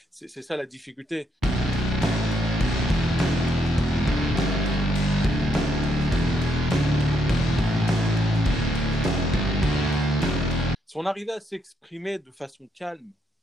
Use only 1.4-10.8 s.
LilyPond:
<<
  \new Staff \with { instrumentName = "Distorted electric guitar" } { \clef bass \time 4/4 \key e \dorian \tempo 4 = 103 <b,, fis, b,>4 <a, e a>4 <b,, fis, b,>8 <e, b, e>4.~ | <e, b, e>8 <d, a, d>8 <g, d g>4. <d, a, d>4. | <e, b, e>4 <d, a, d>4 <e, b, e>8 <a, e a>4. | <d, a, d>4 <e, b, e>8 <g, d g>8 <d a d'>4 <e, b, e>4 | }
  \new Staff \with { instrumentName = "Distorted electric guitar" } { \clef bass \time 4/4 \key e \dorian <b,, fis, b,>4 <a, e a>4 <b,, fis, b,>8 <e, b, e>4.~ | <e, b, e>8 <d, a, d>8 <g, d g>4. <d, a, d>4. | <e, b, e>4 <d, a, d>4 <e, b, e>8 <a, e a>4. | <d, a, d>4 <e, b, e>8 <g, d g>8 <d a d'>4 <e, b, e>4 | }
  \new Staff \with { instrumentName = "Picked electric bass" } { \clef bass \time 4/4 \key e \dorian b,,,4 a,,4 b,,,8 e,,4.~ | e,,8 d,,8 g,,4. d,,4. | e,,4 d,,4 e,,8 a,,4. | d,,4 e,,8 g,,8 d,4 e,,4 | }
  \new DrumStaff \with { instrumentName = "Drums" } \drummode { \time 4/4 <cymc bd>8 cymc8 <cymc sn>8 cymc8 <cymc bd>8 <cymc bd>8 <cymc sn>8 cymc16 sn16 | <cymc bd>8 <cymc bd>8 <cymc sn>8 cymc8 cymc8 <cymc bd>8 <cymc sn>8 cymc16 sn16 | <cymc bd>8 cymc8 <cymc sn>8 cymc8 <cymc bd>8 <cymc bd>8 <cymc sn>8 cymc16 sn16 | <cymc bd>8 cymc16 sn16 <cymc sn>8 <cymc bd>8 <cymc bd>8 cymc8 <cymc sn>8 cymc8 | }
>>